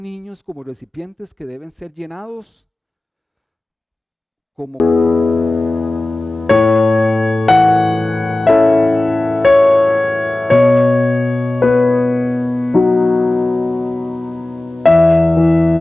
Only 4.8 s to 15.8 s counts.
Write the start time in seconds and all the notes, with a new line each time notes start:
Already playing: E2 B3 E4 G#4 D#5 E5
6.49 A2 C#5
7.48 E3 F#5
8.47 C#4 E4 A4 E5
9.45 C#5
10.50 B2 C#5
11.62 B3 B4
12.74 F#3 D#4 F#4
14.85 E2 E5
15.37 E3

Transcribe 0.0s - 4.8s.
niños como recipientes que deben ser llenados como